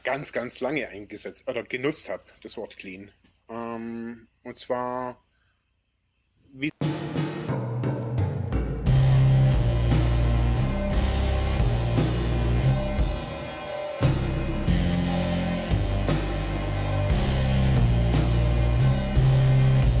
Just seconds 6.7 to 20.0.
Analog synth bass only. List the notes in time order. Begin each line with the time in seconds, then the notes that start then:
8.87 C1
9.53 A#1
10.57 C1
10.93 C1
11.60 A#1
12.63 C1
14.02 C1
14.68 F1
15.71 G1
17.10 C1
17.77 A#1
18.80 C1
19.16 C1
19.82 A#1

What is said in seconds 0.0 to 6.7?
ganz, ganz lange eingesetzt oder genutzt habe, das Wort clean. Ähm, und zwar wie